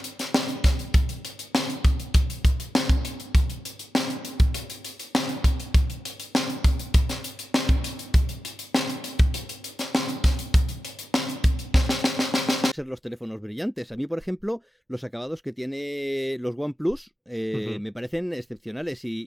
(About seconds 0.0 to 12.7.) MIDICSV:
0, 0, Header, 1, 2, 480
1, 0, Start_track
1, 0, Tempo, 599880
1, 755, Time_signature, 4, 2, 24, 8
1, 10177, End_track
2, 0, Start_track
2, 0, Title_t, "Drums"
2, 33, Note_on_c, 9, 42, 69
2, 113, Note_off_c, 9, 42, 0
2, 155, Note_on_c, 9, 42, 55
2, 157, Note_on_c, 9, 38, 30
2, 235, Note_off_c, 9, 42, 0
2, 237, Note_off_c, 9, 38, 0
2, 276, Note_on_c, 9, 38, 104
2, 356, Note_off_c, 9, 38, 0
2, 390, Note_on_c, 9, 42, 44
2, 470, Note_off_c, 9, 42, 0
2, 512, Note_on_c, 9, 42, 84
2, 514, Note_on_c, 9, 36, 81
2, 516, Note_on_c, 9, 38, 33
2, 592, Note_off_c, 9, 42, 0
2, 594, Note_off_c, 9, 36, 0
2, 596, Note_off_c, 9, 38, 0
2, 633, Note_on_c, 9, 42, 45
2, 713, Note_off_c, 9, 42, 0
2, 753, Note_on_c, 9, 42, 76
2, 755, Note_on_c, 9, 36, 93
2, 833, Note_off_c, 9, 42, 0
2, 835, Note_off_c, 9, 36, 0
2, 873, Note_on_c, 9, 42, 48
2, 953, Note_off_c, 9, 42, 0
2, 997, Note_on_c, 9, 42, 74
2, 1077, Note_off_c, 9, 42, 0
2, 1113, Note_on_c, 9, 42, 57
2, 1193, Note_off_c, 9, 42, 0
2, 1237, Note_on_c, 9, 38, 93
2, 1317, Note_off_c, 9, 38, 0
2, 1357, Note_on_c, 9, 42, 48
2, 1437, Note_off_c, 9, 42, 0
2, 1476, Note_on_c, 9, 42, 71
2, 1477, Note_on_c, 9, 36, 81
2, 1556, Note_off_c, 9, 42, 0
2, 1557, Note_off_c, 9, 36, 0
2, 1597, Note_on_c, 9, 42, 44
2, 1677, Note_off_c, 9, 42, 0
2, 1714, Note_on_c, 9, 42, 88
2, 1717, Note_on_c, 9, 36, 90
2, 1794, Note_off_c, 9, 42, 0
2, 1797, Note_off_c, 9, 36, 0
2, 1840, Note_on_c, 9, 42, 58
2, 1920, Note_off_c, 9, 42, 0
2, 1957, Note_on_c, 9, 36, 73
2, 1958, Note_on_c, 9, 42, 68
2, 2037, Note_off_c, 9, 36, 0
2, 2038, Note_off_c, 9, 42, 0
2, 2079, Note_on_c, 9, 42, 53
2, 2159, Note_off_c, 9, 42, 0
2, 2201, Note_on_c, 9, 38, 99
2, 2281, Note_off_c, 9, 38, 0
2, 2316, Note_on_c, 9, 36, 87
2, 2316, Note_on_c, 9, 42, 43
2, 2396, Note_off_c, 9, 36, 0
2, 2396, Note_off_c, 9, 42, 0
2, 2439, Note_on_c, 9, 42, 79
2, 2519, Note_off_c, 9, 42, 0
2, 2558, Note_on_c, 9, 42, 45
2, 2638, Note_off_c, 9, 42, 0
2, 2677, Note_on_c, 9, 36, 85
2, 2679, Note_on_c, 9, 42, 73
2, 2758, Note_off_c, 9, 36, 0
2, 2760, Note_off_c, 9, 42, 0
2, 2797, Note_on_c, 9, 42, 46
2, 2877, Note_off_c, 9, 42, 0
2, 2923, Note_on_c, 9, 42, 65
2, 3003, Note_off_c, 9, 42, 0
2, 3036, Note_on_c, 9, 42, 50
2, 3116, Note_off_c, 9, 42, 0
2, 3161, Note_on_c, 9, 38, 95
2, 3241, Note_off_c, 9, 38, 0
2, 3282, Note_on_c, 9, 42, 44
2, 3362, Note_off_c, 9, 42, 0
2, 3398, Note_on_c, 9, 42, 69
2, 3478, Note_off_c, 9, 42, 0
2, 3518, Note_on_c, 9, 42, 45
2, 3520, Note_on_c, 9, 36, 83
2, 3598, Note_off_c, 9, 42, 0
2, 3600, Note_off_c, 9, 36, 0
2, 3636, Note_on_c, 9, 42, 85
2, 3716, Note_off_c, 9, 42, 0
2, 3758, Note_on_c, 9, 42, 55
2, 3838, Note_off_c, 9, 42, 0
2, 3877, Note_on_c, 9, 42, 66
2, 3957, Note_off_c, 9, 42, 0
2, 3997, Note_on_c, 9, 42, 51
2, 4077, Note_off_c, 9, 42, 0
2, 4120, Note_on_c, 9, 38, 109
2, 4200, Note_off_c, 9, 38, 0
2, 4233, Note_on_c, 9, 42, 44
2, 4313, Note_off_c, 9, 42, 0
2, 4356, Note_on_c, 9, 36, 71
2, 4356, Note_on_c, 9, 42, 77
2, 4436, Note_off_c, 9, 36, 0
2, 4436, Note_off_c, 9, 42, 0
2, 4478, Note_on_c, 9, 42, 49
2, 4558, Note_off_c, 9, 42, 0
2, 4597, Note_on_c, 9, 36, 90
2, 4598, Note_on_c, 9, 42, 72
2, 4677, Note_off_c, 9, 36, 0
2, 4678, Note_off_c, 9, 42, 0
2, 4718, Note_on_c, 9, 42, 44
2, 4798, Note_off_c, 9, 42, 0
2, 4844, Note_on_c, 9, 42, 72
2, 4924, Note_off_c, 9, 42, 0
2, 4958, Note_on_c, 9, 42, 52
2, 5038, Note_off_c, 9, 42, 0
2, 5080, Note_on_c, 9, 38, 94
2, 5160, Note_off_c, 9, 38, 0
2, 5199, Note_on_c, 9, 42, 41
2, 5279, Note_off_c, 9, 42, 0
2, 5316, Note_on_c, 9, 42, 73
2, 5317, Note_on_c, 9, 36, 76
2, 5396, Note_off_c, 9, 42, 0
2, 5397, Note_off_c, 9, 36, 0
2, 5437, Note_on_c, 9, 42, 48
2, 5517, Note_off_c, 9, 42, 0
2, 5554, Note_on_c, 9, 42, 82
2, 5557, Note_on_c, 9, 36, 93
2, 5634, Note_off_c, 9, 42, 0
2, 5637, Note_off_c, 9, 36, 0
2, 5676, Note_on_c, 9, 42, 54
2, 5677, Note_on_c, 9, 38, 37
2, 5756, Note_off_c, 9, 42, 0
2, 5757, Note_off_c, 9, 38, 0
2, 5795, Note_on_c, 9, 42, 67
2, 5875, Note_off_c, 9, 42, 0
2, 5913, Note_on_c, 9, 42, 55
2, 5993, Note_off_c, 9, 42, 0
2, 6035, Note_on_c, 9, 38, 100
2, 6115, Note_off_c, 9, 38, 0
2, 6151, Note_on_c, 9, 42, 44
2, 6154, Note_on_c, 9, 36, 80
2, 6231, Note_off_c, 9, 42, 0
2, 6234, Note_off_c, 9, 36, 0
2, 6276, Note_on_c, 9, 42, 86
2, 6356, Note_off_c, 9, 42, 0
2, 6394, Note_on_c, 9, 42, 48
2, 6474, Note_off_c, 9, 42, 0
2, 6513, Note_on_c, 9, 42, 75
2, 6515, Note_on_c, 9, 36, 87
2, 6593, Note_off_c, 9, 42, 0
2, 6595, Note_off_c, 9, 36, 0
2, 6633, Note_on_c, 9, 42, 45
2, 6713, Note_off_c, 9, 42, 0
2, 6760, Note_on_c, 9, 42, 76
2, 6840, Note_off_c, 9, 42, 0
2, 6873, Note_on_c, 9, 42, 53
2, 6953, Note_off_c, 9, 42, 0
2, 6997, Note_on_c, 9, 38, 85
2, 7077, Note_off_c, 9, 38, 0
2, 7117, Note_on_c, 9, 42, 46
2, 7197, Note_off_c, 9, 42, 0
2, 7234, Note_on_c, 9, 42, 73
2, 7314, Note_off_c, 9, 42, 0
2, 7353, Note_on_c, 9, 42, 43
2, 7357, Note_on_c, 9, 36, 86
2, 7433, Note_off_c, 9, 42, 0
2, 7437, Note_off_c, 9, 36, 0
2, 7475, Note_on_c, 9, 42, 82
2, 7555, Note_off_c, 9, 42, 0
2, 7596, Note_on_c, 9, 42, 56
2, 7676, Note_off_c, 9, 42, 0
2, 7715, Note_on_c, 9, 42, 69
2, 7795, Note_off_c, 9, 42, 0
2, 7833, Note_on_c, 9, 42, 55
2, 7836, Note_on_c, 9, 38, 33
2, 7914, Note_off_c, 9, 42, 0
2, 7916, Note_off_c, 9, 38, 0
2, 7959, Note_on_c, 9, 38, 106
2, 8039, Note_off_c, 9, 38, 0
2, 8072, Note_on_c, 9, 42, 49
2, 8152, Note_off_c, 9, 42, 0
2, 8193, Note_on_c, 9, 42, 87
2, 8195, Note_on_c, 9, 36, 74
2, 8197, Note_on_c, 9, 38, 32
2, 8273, Note_off_c, 9, 42, 0
2, 8275, Note_off_c, 9, 36, 0
2, 8277, Note_off_c, 9, 38, 0
2, 8312, Note_on_c, 9, 42, 47
2, 8392, Note_off_c, 9, 42, 0
2, 8434, Note_on_c, 9, 42, 70
2, 8435, Note_on_c, 9, 36, 97
2, 8515, Note_off_c, 9, 36, 0
2, 8515, Note_off_c, 9, 42, 0
2, 8551, Note_on_c, 9, 42, 47
2, 8631, Note_off_c, 9, 42, 0
2, 8679, Note_on_c, 9, 42, 74
2, 8759, Note_off_c, 9, 42, 0
2, 8792, Note_on_c, 9, 42, 54
2, 8872, Note_off_c, 9, 42, 0
2, 8914, Note_on_c, 9, 38, 93
2, 8994, Note_off_c, 9, 38, 0
2, 9037, Note_on_c, 9, 42, 47
2, 9117, Note_off_c, 9, 42, 0
2, 9153, Note_on_c, 9, 42, 68
2, 9155, Note_on_c, 9, 36, 75
2, 9233, Note_off_c, 9, 42, 0
2, 9235, Note_off_c, 9, 36, 0
2, 9273, Note_on_c, 9, 42, 42
2, 9353, Note_off_c, 9, 42, 0
2, 9396, Note_on_c, 9, 36, 87
2, 9398, Note_on_c, 9, 38, 49
2, 9476, Note_off_c, 9, 36, 0
2, 9478, Note_off_c, 9, 38, 0
2, 9516, Note_on_c, 9, 38, 55
2, 9596, Note_off_c, 9, 38, 0
2, 9635, Note_on_c, 9, 38, 68
2, 9715, Note_off_c, 9, 38, 0
2, 9755, Note_on_c, 9, 38, 60
2, 9835, Note_off_c, 9, 38, 0
2, 9872, Note_on_c, 9, 38, 70
2, 9952, Note_off_c, 9, 38, 0
2, 9991, Note_on_c, 9, 38, 62
2, 10071, Note_off_c, 9, 38, 0
2, 10112, Note_on_c, 9, 38, 85
2, 10177, Note_off_c, 9, 38, 0
2, 10177, End_track
0, 0, End_of_file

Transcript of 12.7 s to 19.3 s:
ser los teléfonos brillantes. A mí, por ejemplo, los acabados que tiene los OnePlus eh, me parecen excepcionales y,